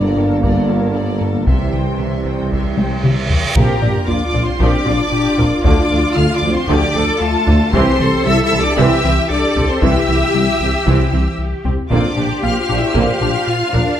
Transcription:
Already playing: G1 G2 D3 A#3 D4 A4 D5 A#5
0.16 G2 G4 A4 A#4 A5
0.41 G2 G3 A#3 A4 D5 A#5, taiko
0.69 G3 D4 A4 A#4 A5
0.94 G3 A#3 D4 A4 D5 A#5
1.21 G2 A#3 A4 A#4 A5
1.47 C2 C3 E3 G3 C4 G4 E5 C6, taiko, reverse cymbal
1.73 C2 C5 G5, taiko mid
1.99 C3 G4 E5 C6, taiko mid
2.25 C2 C4 C5 G5
2.51 C2 C3 G4 E5 C6, taiko
2.77 C3 G3 C5 G5, taiko high
3.04 C3 G3 G4 E5 C6, taiko mid
3.30 C2 E3 C5 G5, taiko low
3.56 A#1 A#2 F3 A#3 C4 F4 G4 A#4 A#5, taiko, sub drop
3.82 A#1 A#2 C4 D4
4.08 A#1 A#3 D4 F4 D5 D6
4.24 D4 D5 D6
4.34 A#1 A#2 C4 D4
4.42 C4 C5 C6
4.60 A#1 A#2 F3 A#3 C4 D4 G4 D5 D6, taiko
4.86 A#1 A#2 C4 D4 F4
5.12 A#2 G4
5.38 A#1 A#2 C4 F4 A#4, taiko low
5.64 D2 D3 F3 A3 D4 D5 D6, taiko
5.90 D2 F3 A3
6.15 D2 D3 F3 A3 F4 F5 F6
6.33 D4 D5 D6
6.42 D2 F3 A3
6.50 C4 C5 C6
6.67 D2 D3 F3 A3 D4 G4 D5 D6, taiko
6.95 D2 F3 A3 A4
7.20 D2 A3 F4 A4 A5
7.47 D2 A3 D4, taiko low
7.72 C2 C3 E3 C4 G4 C5 C6, taiko
7.99 C2 E3 C4 A4
8.25 C2 C3 G3 E4 E5 E6
8.42 E4 E5 E6
8.52 C2 E3 C4
8.60 D4 D5 D6
8.76 C2 C3 E3 C4 E4 G4 E5 E6, taiko
9.04 C2 E3 C4
9.29 C2 D4 A4 D5 D6
9.55 C2 C4, taiko low
9.69 C4 C5 C6
9.82 C2 C3 E3 C4 E4 G4 E5 E6, taiko
10.08 C2 E3 C4
10.34 C2 C3 G3
10.60 C2 E3 C4
10.86 C2 C3 E3 C4, taiko
11.12 C2 E3 C4
11.38 C2
11.64 C2 C4, taiko low
11.90 A#1 A#2 D3 A#3 C4 D4 F4 C5 D5 D6, taiko
12.17 A#1 A#2 D4 G4
12.43 A#1 A#3 C4 F4 F5 F6
12.59 F4 F5 F6
12.69 A#1 A#2 D4
12.78 E4 E5 E6
12.95 A#1 A#2 D3 A#3 C4 F4 F5 F6, taiko
13.21 A#1 A#2 D4
13.47 A#2 F4
13.73 A#1 A#2 D4 A#4, taiko low

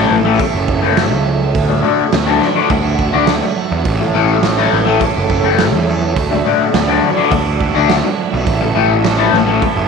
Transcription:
Already playing: A2 E3 A3 C#4 A4 E5
0.11 A1
0.25 A2 E3 A3
0.39 muted distorted electric guitar stroke, kick, open hi-hat
0.55 F#1
0.68 kick
0.83 A2 E3 A3
0.91 A3
0.97 snare, open hi-hat
1.11 C#2, muted distorted electric guitar stroke
1.52 D2 A2 D4 F#4, kick, open hi-hat
1.69 muted distorted electric guitar stroke
1.82 D3 A3 D4
2.12 D2 E3, muted distorted electric guitar stroke, snare, open hi-hat
2.26 D3 A3 D4
2.42 snare
2.55 D3 A3 D4
2.70 D2, muted distorted electric guitar stroke, kick, open hi-hat
2.75 A3
2.99 kick
3.13 D2 D3 A3 D4
3.27 snare, open hi-hat
3.37 A3
3.41 muted distorted electric guitar stroke
3.72 E2
3.85 A1 C#4 A4, kick, open hi-hat
3.98 A2, muted distorted electric guitar stroke
4.14 A1 A2 E3 A3
4.43 muted distorted electric guitar stroke, snare, open hi-hat
4.57 A2 E3 A3
4.73 A1
4.85 A2 E3 A3
5.01 muted distorted electric guitar stroke, kick, open hi-hat
5.16 F#1
5.20 A3
5.30 kick
5.43 A2 E3 A3
5.58 snare, open hi-hat
5.72 E2, muted distorted electric guitar stroke
5.83 A3
6.16 D2 D4 F#4 E5, kick, open hi-hat
6.31 muted distorted electric guitar stroke
6.44 A2 D3 A3 D4
6.74 D2, muted distorted electric guitar stroke, snare, open hi-hat
6.88 D3 A3 D4
7.04 E3
7.17 D3 A3 D4
7.31 D2, muted distorted electric guitar stroke, kick, open hi-hat
7.61 kick
7.66 A3
7.74 D2 D3 A3 D4
7.89 snare, open hi-hat
8.04 muted distorted electric guitar stroke
8.27 A3
8.33 B1
8.46 A1 C#4 A4, kick, open hi-hat
8.61 muted distorted electric guitar stroke
8.75 A1 A2 E3 A3
8.89 A2
9.04 muted distorted electric guitar stroke, snare, open hi-hat
9.18 A2 E3 A3
9.33 A1, snare
9.46 A2 E3 A3
9.61 muted distorted electric guitar stroke, kick, open hi-hat
9.76 F#1

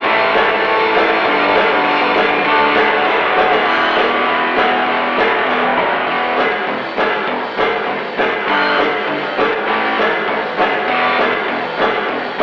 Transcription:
0.03 A1 A2 E3 A3, kick, crash
0.19 A2, crash
0.34 D2, snare, crash
0.49 A1 E3 A3, kick, crash
0.53 A2
0.65 A1, kick, crash
0.79 F#2, crash
0.95 E2, snare, crash
1.10 E1, kick, crash
1.24 G1 G2 D3 G3, kick, crash
1.40 G2, crash
1.55 B1, snare, crash
1.69 G1 G2 D3 G3, kick, crash
1.85 G1, kick, crash
2.00 E2, crash
2.15 D2, snare, crash
2.30 E2, kick, crash
2.44 D2 D3 A3, kick, crash
2.48 D4
2.60 D3, crash
2.75 F#2, snare, crash
2.89 D#2 D3 A3 D4, kick, crash
3.04 E1 E2 B2, kick, snare
3.08 E3
3.20 D2
3.36 B1, snare
3.49 B1 B2 E3, snare
3.53 E2
3.65 E1 E2 B2 E3, kick, crash
3.81 E1
3.95 E1 E2 B2 E3, snare, open hi-hat
4.11 E1, kick
4.25 E1 E2 B2 E3, kick, open hi-hat
4.56 E1 E2 B2 E3, snare, open hi-hat
4.71 E1, kick
4.86 E1 E2 B2 E3, kick, open hi-hat
5.02 E1
5.16 E1 E2 B2 E3, snare, open hi-hat
5.32 E1, kick
5.47 E1 E2 B2 E3, kick, snare
5.62 E1, high tom
5.76 E1 E2 B2 E3, mid tom
5.92 E1, floor tom
6.06 E1 E2 B2 E3, kick, open hi-hat
6.22 E1, open hi-hat
6.37 E1 E2 B2, snare, open hi-hat
6.52 kick, open hi-hat
6.67 E1 E2 B2, kick, open hi-hat
6.82 E2, open hi-hat
6.97 D2 E2 B2, snare, open hi-hat
7.12 E1, open hi-hat
7.27 E1 E2 B2, kick, open hi-hat
7.42 E1, open hi-hat
7.57 E1 E2 B2, snare, open hi-hat
7.73 kick, open hi-hat
7.87 E1 E2 B2, kick, open hi-hat
8.02 B1, open hi-hat
8.18 E1 E2 B2, snare, open hi-hat
8.33 G1, kick, open hi-hat
8.47 G1 G2 D3 G3, crash
8.63 G1, open hi-hat
8.77 G1 G2 D3, snare, open hi-hat
8.93 kick, open hi-hat
9.08 G1 G2 D3, kick, open hi-hat
9.23 G2, open hi-hat
9.37 E2 G2 D3, snare, open hi-hat
9.53 A1, kick, open hi-hat
9.67 A1 A2 E3 A3, open hi-hat
9.83 A1, open hi-hat
9.98 A1 A2 E3, snare, open hi-hat
10.13 kick, open hi-hat
10.27 A1 A2 E3, kick, open hi-hat
10.43 E2, open hi-hat
10.58 A1 A2 E3, snare, open hi-hat
10.73 D#2, open hi-hat
10.88 E1 E2 B2 E3, kick, crash
11.03 E1, open hi-hat
11.18 E1 E2 B2, snare, open hi-hat
11.33 kick, open hi-hat
11.48 E1 E2 B2, kick, open hi-hat
11.63 E2, open hi-hat
11.79 D2 E2 B2, snare, open hi-hat
11.94 E1, open hi-hat
12.09 E1 E2 B2, kick, open hi-hat
12.24 E1, open hi-hat
12.38 E1 E2 B2, open hi-hat

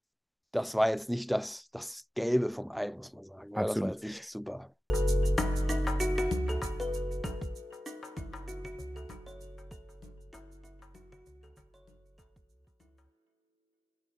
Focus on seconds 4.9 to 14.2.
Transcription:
Already playing: F#1
4.93 darbuka tek, shaker
5.08 shaker
5.26 shaker
5.38 F#1 D#4, darbuka ka, darbuka tek, low conga, shaker
5.56 shaker
5.69 D#4, shaker
5.87 darbuka tek, shaker
6.00 F#4, shaker
6.18 F#4, darbuka ka, shaker
6.31 C#2, low conga, shaker
6.48 A4, darbuka ka, shaker
6.62 F#1, kick, darbuka tek, shaker
6.80 B4, shaker
6.94 shaker
7.11 shaker
7.24 F#1 A4, kick, darbuka tek, low conga, shaker
7.41 F#1, kick, shaker
7.56 shaker
7.72 darbuka tek, shaker
7.86 D#4, shaker
8.03 darbuka tek, shaker
8.17 F#1 E4, kick, low conga, shaker
8.33 darbuka tek, shaker
8.48 F#4, shaker
8.64 F#4, darbuka ka, darbuka dum, shaker
8.78 C#2, darbuka dum, shaker
8.96 A4, darbuka ka, shaker
9.09 F#1, kick, darbuka tek, low conga, shaker
9.26 C#5, shaker
9.41 shaker
9.58 darbuka ka, shaker
9.71 A4, kick, shaker
9.89 darbuka tek, shaker
10.02 low conga, shaker
10.21 shaker
10.33 F#1 E4, darbuka ka, darbuka tek, shaker
10.52 shaker
10.64 E4, shaker
10.82 darbuka tek, shaker
10.95 F#4, low conga, shaker
11.12 F#4, darbuka ka, darbuka dum, shaker
11.26 C#2, darbuka dum, shaker
11.43 A4, darbuka ka, shaker
11.56 F#1, kick, darbuka tek, darbuka dum, shaker
11.74 C#5, shaker
11.87 low conga, shaker
12.06 shaker
12.18 A4, kick, darbuka ka, darbuka tek, shaker
12.36 kick, shaker
12.49 C#2, shaker
12.67 kick, darbuka tek, shaker
12.80 C#2 E4, low conga, shaker
12.98 darbuka tek, shaker

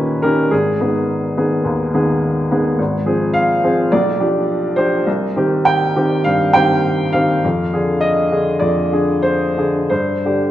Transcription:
Already playing: D#2 A#2 D#3 C#4 G4 B4 C#5
0.22 D#3 C#4 G4 A#4
0.51 G#1 G#4
0.80 D#3 B3 G#4
1.38 D#3 B3 G#4
1.65 D#2
1.94 D#3 B3 G#4
2.51 D#3 B3 G#4
2.79 G#1
3.05 F3 C4 G#4
3.33 F5
3.63 F3 C4 G#4
3.92 B1 D5
4.20 F3 D4 G4
4.76 F3 D4 G4 C5
5.07 C2
5.36 D#3 C4 G4
5.65 G5
5.96 D#3 C4 G4
6.24 G2 F5
6.54 D#3 C4 G4 G5
7.13 D#3 C4 G4 F5
7.44 F2
7.73 D3 D4 G#4
8.01 D#5
8.31 D3 D4 G#4
8.60 F2 D5
8.92 D3 D4 G#4
9.23 C5
9.57 D3 D4 G#4
9.90 G2 C5
10.25 D3 D4 G4

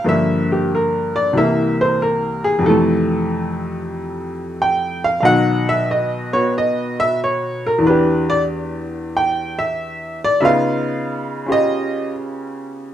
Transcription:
0.04 G2 D3 F3 A#3
0.09 E5
0.52 G4
0.75 A#4
1.16 D5
1.33 C2 C3 E3
1.38 A#3 E5
1.81 C5
2.02 A#4
2.44 G#4
2.59 F2 C3
2.66 E3 A3 A4
4.62 G5
5.04 F5
5.20 B2 D#3 F#3 F5
5.25 F#5
5.69 E5
5.91 D#5
6.33 B3 F#4 C#5
6.58 D#5
7.00 E5
7.24 C#5
7.67 A#4
7.78 E2 E3
7.86 D4 G4 B4
8.30 D5
9.17 G5
9.59 E5
10.24 D5
10.41 C#3 B3 D#4 F4 E5
10.45 F5
11.46 C#4 F4 G4
11.52 D#5

